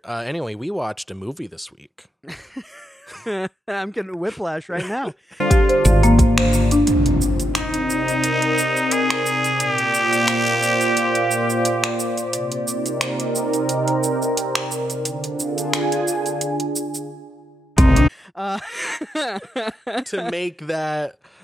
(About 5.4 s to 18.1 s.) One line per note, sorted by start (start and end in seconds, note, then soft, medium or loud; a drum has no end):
5.40 6.87 D3 medium
5.40 6.87 D4 medium
5.40 6.19 F4 loud
5.40 7.92 F4 medium
5.50 5.67 G4 medium
5.50 kick loud
5.50 closed hi-hat medium
5.50 shaker soft
5.69 6.01 C5 medium
5.69 closed hi-hat soft
5.85 6.82 G#1 loud
5.85 udu medium
5.85 shaker medium
6.03 6.18 A#3 loud
6.03 closed hi-hat soft
6.03 shaker soft
6.19 kick loud
6.19 closed hi-hat medium
6.19 shaker soft
6.38 6.47 C5 medium
6.38 finger snap medium
6.38 closed hi-hat soft
6.53 shaker medium
6.71 6.86 D4 medium
6.71 closed hi-hat soft
6.71 shaker soft
6.87 9.60 C3 medium
6.87 closed hi-hat medium
6.87 impact medium
6.87 shaker soft
6.93 10.70 C4 medium
7.06 closed hi-hat soft
7.21 shaker medium
7.34 9.60 D#4 medium
7.40 closed hi-hat soft
7.40 shaker soft
7.55 8.94 D#4 medium
7.55 finger snap medium
7.55 closed hi-hat medium
7.55 shaker soft
7.70 10.70 A#4 medium
7.70 16.15 D5 medium
7.70 closed hi-hat soft
7.90 shaker medium
8.08 closed hi-hat soft
8.08 shaker soft
8.24 closed hi-hat medium
8.24 shaker soft
8.42 closed hi-hat soft
8.58 shaker medium
8.77 shaker soft
8.91 9.63 G#4 medium
8.91 closed hi-hat medium
8.91 shaker soft
9.10 finger snap medium
9.10 closed hi-hat soft
9.26 shaker medium
9.44 closed hi-hat soft
9.44 shaker soft
9.60 12.33 A#2 medium
9.60 11.99 G4 loud
9.60 closed hi-hat medium
9.60 shaker soft
9.78 closed hi-hat soft
9.84 13.42 A#3 medium
9.84 13.42 F4 medium
9.94 13.42 C5 medium
9.94 shaker medium
10.13 closed hi-hat soft
10.13 shaker soft
10.28 finger snap medium
10.28 closed hi-hat medium
10.28 shaker soft
10.47 closed hi-hat soft
10.63 shaker medium
10.81 closed hi-hat soft
10.81 shaker soft
10.97 closed hi-hat medium
10.97 shaker soft
11.15 closed hi-hat soft
11.31 shaker medium
11.50 shaker soft
11.65 closed hi-hat medium
11.65 shaker soft
11.84 finger snap medium
11.84 closed hi-hat soft
12.00 shaker medium
12.17 closed hi-hat soft
12.17 shaker soft
12.33 15.05 C3 medium
12.33 closed hi-hat medium
12.33 shaker soft
12.51 16.15 C4 medium
12.51 closed hi-hat soft
12.67 15.05 D#4 medium
12.67 shaker medium
12.77 16.15 A#4 medium
12.86 closed hi-hat soft
12.86 shaker soft
13.01 finger snap medium
13.01 closed hi-hat medium
13.01 shaker soft
13.20 closed hi-hat soft
13.35 shaker medium
13.53 closed hi-hat soft
13.53 shaker soft
13.69 closed hi-hat medium
13.69 shaker soft
13.88 closed hi-hat soft
14.03 shaker medium
14.22 shaker soft
14.37 closed hi-hat medium
14.37 shaker soft
14.55 finger snap medium
14.55 closed hi-hat soft
14.71 shaker medium
14.90 closed hi-hat soft
14.90 shaker soft
15.05 17.10 D3 medium
15.05 closed hi-hat medium
15.05 shaker soft
15.24 closed hi-hat soft
15.29 17.10 D4 medium
15.29 17.10 F4 medium
15.40 17.10 G#4 medium
15.40 shaker medium
15.58 17.10 G#5 medium
15.58 closed hi-hat soft
15.58 shaker soft
15.73 finger snap medium
15.73 closed hi-hat medium
15.73 shaker soft
15.92 closed hi-hat soft
16.08 shaker medium
16.26 closed hi-hat soft
16.26 shaker soft
16.41 closed hi-hat medium
16.41 shaker soft
16.60 closed hi-hat soft
16.76 shaker medium
16.94 shaker soft
17.78 18.09 C2 medium
17.78 18.09 C3 medium
17.78 17.96 C4 loud
17.78 18.09 D#4 loud
17.78 kick loud
17.78 closed hi-hat medium
17.78 impact medium
17.78 shaker soft
17.87 18.09 C4 medium
17.96 18.09 D4 medium
17.96 closed hi-hat soft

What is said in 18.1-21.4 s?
Uh, to make that